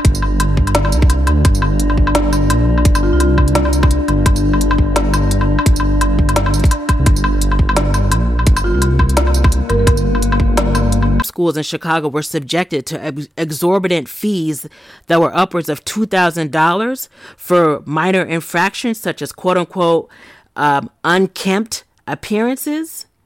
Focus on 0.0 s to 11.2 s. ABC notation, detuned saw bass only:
X:1
M:4/4
L:1/16
Q:"Swing 16ths" 1/4=171
K:Gm
V:1 name="Detuned saw bass" clef=bass
G,,,8- G,,,2 C,,4 D,,2 | G,,,12 B,,,4 | G,,,3 C,,8- C,,2 z G,,,2- | G,,,6 G,,,8- G,,, z |
G,,,8- G,,,3 z4 C,, | G,,,12 B,,,4 | G,,,3 C,,8- C,,2 z G,,,2- | G,,,6 G,,,8- G,,, z |]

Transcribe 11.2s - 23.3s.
schools in Chicago were subjected to ex- exorbitant fees that were upwards of two thousand dollars for minor infractions such as quote unquote um, unkempt appearances.